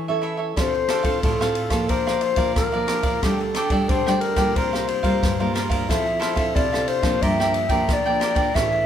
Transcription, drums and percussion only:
0.57 kick, cross-stick, ride
0.88 cross-stick, ride
1.04 kick, ride
1.23 kick, ride
1.41 cross-stick
1.55 ride
1.70 kick, cross-stick, ride
1.89 kick, ride
2.07 cross-stick
2.21 ride
2.36 kick, ride
2.56 kick, cross-stick, ride
2.88 cross-stick, ride
3.03 kick, ride
3.23 kick, cross-stick, ride
3.54 cross-stick, ride
3.70 kick, ride
3.89 kick, ride
4.07 cross-stick
4.21 ride
4.36 kick, cross-stick, ride
4.56 kick, ride
4.74 cross-stick
4.88 ride
5.04 kick, ride
5.23 kick, cross-stick, ride
5.55 cross-stick, ride
5.70 kick, ride
5.90 kick, cross-stick, ride
6.22 cross-stick, ride
6.37 kick, ride
6.56 kick, ride
6.74 cross-stick
6.88 ride
7.03 kick, cross-stick, ride
7.22 kick, ride
7.40 cross-stick
7.54 ride
7.69 kick, ride
7.89 kick, cross-stick, ride
8.21 cross-stick, ride
8.36 kick, ride
8.55 kick, cross-stick, ride

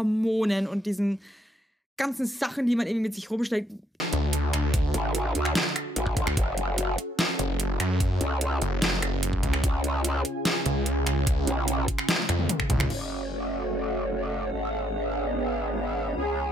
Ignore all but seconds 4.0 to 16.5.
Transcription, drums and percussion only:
4.13 closed hi-hat
4.33 closed hi-hat
4.53 finger snap, closed hi-hat
4.74 kick, closed hi-hat
4.94 closed hi-hat
5.15 closed hi-hat
5.35 closed hi-hat
5.45 finger snap
5.55 snare, closed hi-hat
5.76 finger snap, closed hi-hat
5.96 closed hi-hat
6.07 kick
6.17 kick, closed hi-hat
6.27 finger snap
6.37 kick, closed hi-hat
6.58 closed hi-hat
6.78 closed hi-hat
6.98 closed hi-hat
7.19 snare, closed hi-hat
7.39 closed hi-hat
7.60 closed hi-hat
7.80 finger snap, closed hi-hat
8.00 kick, closed hi-hat
8.21 closed hi-hat
8.41 closed hi-hat
8.62 closed hi-hat
8.82 snare, closed hi-hat
9.02 finger snap, closed hi-hat
9.23 closed hi-hat
9.33 kick
9.43 kick, closed hi-hat
9.53 finger snap
9.64 kick, closed hi-hat
9.84 closed hi-hat
10.04 closed hi-hat
10.25 closed hi-hat
10.45 snare, closed hi-hat
10.66 closed hi-hat
10.86 closed hi-hat
11.07 finger snap, closed hi-hat
11.27 kick, closed hi-hat
11.47 closed hi-hat
11.68 closed hi-hat
11.88 kick, closed hi-hat
11.98 finger snap
12.09 snare, closed hi-hat, high tom
12.19 high tom
12.29 finger snap, closed hi-hat
12.39 mid tom
12.49 closed hi-hat, mid tom
12.60 finger snap, kick
12.70 kick, closed hi-hat, mid tom
12.80 finger snap, mid tom
12.90 crash

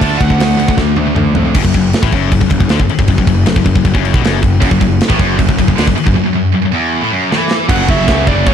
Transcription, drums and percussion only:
0.01 kick, crash
0.21 kick, crash
0.30 kick
0.40 snare, crash
0.60 crash
0.68 kick
0.78 kick, snare
0.96 high tom
1.16 mid tom
1.35 floor tom
1.55 kick, crash
1.65 kick
1.74 kick, crash
1.93 snare, crash
2.03 kick
2.12 kick, crash
2.32 kick, crash
2.41 kick
2.50 kick, crash
2.60 kick
2.69 snare, crash
2.80 kick
2.89 crash
2.99 kick
3.08 kick, crash
3.18 kick
3.27 kick, crash
3.46 snare, crash
3.56 kick
3.66 kick, crash
3.76 kick
3.85 kick, crash
3.95 kick
4.05 crash
4.14 kick
4.24 snare, crash
4.43 kick, crash
4.62 kick, crash
4.71 kick
4.81 kick, crash
5.01 snare, crash
5.10 kick
5.20 kick, crash
5.39 kick, crash
5.49 kick
5.59 kick, crash
5.68 kick
5.78 snare, crash
5.87 kick
5.98 crash
6.07 kick
7.32 snare
7.51 snare
7.69 kick, crash, china
7.89 kick
8.08 kick, snare, china
8.27 kick
8.47 kick, china

